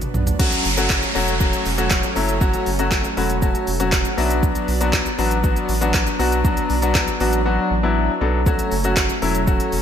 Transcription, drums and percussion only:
0.01 closed hi-hat, mid tom, shaker
0.14 mid tom, shaker
0.27 closed hi-hat, floor tom, shaker
0.40 kick, crash, shaker
0.52 closed hi-hat, shaker
0.65 open hi-hat, shaker
0.77 closed hi-hat, shaker
0.90 kick, snare, clap, shaker
1.03 closed hi-hat, shaker
1.15 open hi-hat, shaker
1.28 closed hi-hat, shaker
1.40 kick, shaker
1.53 closed hi-hat, shaker
1.65 open hi-hat, shaker
1.78 closed hi-hat, shaker
1.91 kick, snare, clap, shaker
2.03 closed hi-hat, shaker
2.16 open hi-hat, shaker
2.29 closed hi-hat, shaker
2.41 kick, shaker
2.54 closed hi-hat, shaker
2.66 open hi-hat, shaker
2.79 closed hi-hat, shaker
2.91 kick, snare, clap, shaker
3.04 closed hi-hat, shaker
3.17 open hi-hat, shaker
3.30 closed hi-hat, shaker
3.42 kick, shaker
3.55 closed hi-hat, shaker
3.67 open hi-hat, shaker
3.80 closed hi-hat, shaker
3.92 kick, snare, clap, shaker
4.05 closed hi-hat, shaker
4.18 open hi-hat, shaker
4.30 closed hi-hat, shaker
4.43 kick, shaker
4.55 closed hi-hat, shaker
4.68 open hi-hat, shaker
4.81 closed hi-hat, shaker
4.93 kick, snare, clap, shaker
5.06 closed hi-hat, shaker
5.19 open hi-hat, shaker
5.31 closed hi-hat, shaker
5.44 kick, shaker
5.56 closed hi-hat, shaker
5.69 open hi-hat, shaker
5.82 closed hi-hat, shaker
5.94 kick, snare, clap, shaker
6.07 closed hi-hat, shaker
6.20 open hi-hat, shaker
6.32 closed hi-hat, shaker
6.45 kick, shaker
6.57 closed hi-hat, shaker
6.70 open hi-hat, shaker
6.82 closed hi-hat, shaker
6.95 kick, snare, clap, shaker
7.08 closed hi-hat, shaker
7.20 open hi-hat, shaker
7.33 closed hi-hat, shaker
8.46 kick, shaker
8.59 closed hi-hat, shaker
8.72 open hi-hat, shaker
8.84 closed hi-hat, shaker
8.97 kick, snare, clap, shaker
9.09 closed hi-hat, shaker
9.22 open hi-hat, shaker
9.35 closed hi-hat, shaker
9.47 kick, shaker
9.60 closed hi-hat, shaker
9.72 open hi-hat, shaker

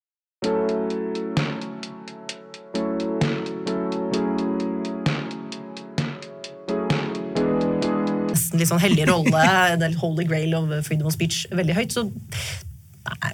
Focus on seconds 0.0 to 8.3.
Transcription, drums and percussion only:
0.44 closed hi-hat
0.69 closed hi-hat
0.90 closed hi-hat
1.15 closed hi-hat
1.37 snare, closed hi-hat
1.61 closed hi-hat
1.83 closed hi-hat
2.08 closed hi-hat
2.29 closed hi-hat
2.54 closed hi-hat
2.75 closed hi-hat
3.00 closed hi-hat
3.21 snare, closed hi-hat
3.46 closed hi-hat
3.67 closed hi-hat
3.92 closed hi-hat
4.14 closed hi-hat
4.38 closed hi-hat
4.60 closed hi-hat
4.85 closed hi-hat
5.06 snare, closed hi-hat
5.31 closed hi-hat
5.52 closed hi-hat
5.77 closed hi-hat
5.98 snare, closed hi-hat
6.22 closed hi-hat
6.44 closed hi-hat
6.69 closed hi-hat
6.90 snare, closed hi-hat
7.15 closed hi-hat
7.37 closed hi-hat
7.61 closed hi-hat
7.82 closed hi-hat
8.07 closed hi-hat
8.29 closed hi-hat

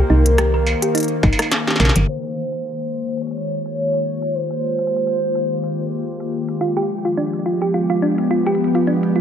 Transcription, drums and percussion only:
0.26 closed hi-hat
0.38 cross-stick, closed hi-hat
0.67 struck metal
0.82 closed hi-hat
0.95 closed hi-hat
0.98 closed hi-hat
1.00 closed hi-hat
1.03 closed hi-hat
1.04 closed hi-hat
1.08 closed hi-hat
1.23 kick, struck metal
1.33 struck metal
1.39 cross-stick, closed hi-hat, struck metal
1.51 snare, closed hi-hat
1.67 snare
1.70 snare
1.76 snare
1.80 snare, mid tom, struck metal
1.85 snare
1.89 snare
1.96 closed hi-hat, mid tom, struck metal
2.24 closed hi-hat
2.27 closed hi-hat
2.30 closed hi-hat
2.33 closed hi-hat
2.36 closed hi-hat
2.44 closed hi-hat
2.48 closed hi-hat
2.52 closed hi-hat
2.81 closed hi-hat
3.09 closed hi-hat
3.12 closed hi-hat
3.17 closed hi-hat
3.21 closed hi-hat
3.27 closed hi-hat
3.31 closed hi-hat
3.37 closed hi-hat
3.66 closed hi-hat
3.94 closed hi-hat
4.22 closed hi-hat
4.50 closed hi-hat
4.79 closed hi-hat
4.87 closed hi-hat
4.96 closed hi-hat
5.07 closed hi-hat
5.35 closed hi-hat
5.64 closed hi-hat
6.20 closed hi-hat
6.48 closed hi-hat
6.77 closed hi-hat
7.05 closed hi-hat
7.33 closed hi-hat
7.62 closed hi-hat
7.90 closed hi-hat
8.18 closed hi-hat
8.47 closed hi-hat
8.55 closed hi-hat
8.64 closed hi-hat
8.75 closed hi-hat
9.03 closed hi-hat

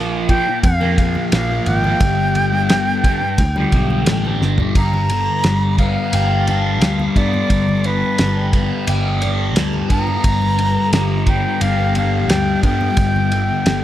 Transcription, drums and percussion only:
0.29 kick, ride, low conga
0.63 kick, ride
0.81 high conga
0.98 kick, ride
1.15 high conga
1.32 snare, ride
1.66 ride, low conga
1.84 high conga
2.00 kick, ride
2.35 ride, high conga
2.69 snare, ride
3.04 kick, ride, low conga
3.38 kick, ride
3.56 high conga
3.72 kick, ride
3.90 high conga
4.06 snare, ride, high conga
4.25 high conga
4.42 snare, low conga
4.58 floor tom, low conga
4.75 kick, ride
4.93 high conga
5.10 ride
5.44 snare, ride
5.78 kick, ride, low conga
6.13 ride
6.47 ride, high conga
6.81 snare, ride
7.00 high conga
7.16 kick, ride, low conga
7.34 high conga
7.50 kick, ride
7.69 high conga
7.84 ride
8.18 snare, ride
8.53 kick, ride, low conga
8.87 ride
9.22 ride, high conga
9.56 snare, ride
9.73 high conga
9.90 kick, ride
10.07 high conga
10.24 kick, ride
10.42 high conga
10.59 ride
10.93 snare, ride
11.27 kick, ride, low conga
11.61 ride
11.95 ride, high conga
12.30 snare, ride
12.63 kick, ride, low conga
12.81 high conga
12.97 kick, ride
13.16 high conga, low conga
13.32 ride
13.66 snare, ride

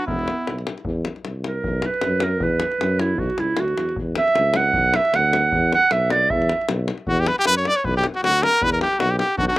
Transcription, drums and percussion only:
0.08 davul low
0.19 davul high
0.28 davul high
0.47 davul high
0.59 davul high
0.67 davul high
0.78 davul high
0.85 davul low
1.05 davul high
1.16 davul high
1.25 davul high
1.44 davul high
1.64 davul low
1.82 davul high
1.94 davul high
2.01 davul high
2.20 davul high
2.40 davul low
2.60 davul high
2.72 davul high
2.81 davul high
3.00 davul high
3.18 davul low
3.30 davul high
3.38 davul high
3.57 davul high
3.68 davul high
3.78 davul high
3.89 davul high
3.96 davul low
4.15 davul high
4.28 davul high
4.35 davul high
4.54 davul high
4.74 davul low
4.94 davul high
5.05 davul high
5.14 davul high
5.33 davul high
5.52 davul low
5.73 davul high
5.83 davul high
5.91 davul high
6.10 davul high
6.30 davul low
6.42 davul high
6.49 davul high
6.61 davul high
6.69 davul high
6.88 davul high
6.98 davul high
7.07 davul low
7.26 davul high
7.38 davul high
7.45 davul high
7.65 davul high
7.84 davul low
8.04 davul high
8.14 davul high
8.24 davul high
8.43 davul high
8.62 davul low
8.81 davul high
8.93 davul high
9.00 davul high
9.19 davul high
9.38 davul low
9.50 davul high

